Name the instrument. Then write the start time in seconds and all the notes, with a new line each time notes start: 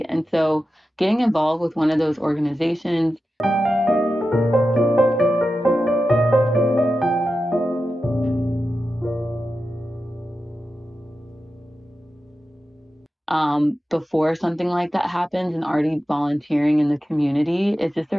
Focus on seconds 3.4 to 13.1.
grand piano
3.43 G3 G5
3.65 F5
3.87 A#3 D#4 G4 D#5
4.21 A4
4.32 A#2 A#4
4.53 C5
4.76 A#3 D4 F4 D5
4.98 C5
5.20 F3 D5
5.41 A#4
5.65 A#3 D4 F4 C5
5.87 D5
6.10 A#2 D#5
6.32 C5
6.55 A3 C4 F4 D5
6.77 D#5
7.02 F3 G5
7.26 F5
7.52 A3 C4 F4 D#5
8.03 A#1 F2 D5
9.02 F4 A#4
9.06 D5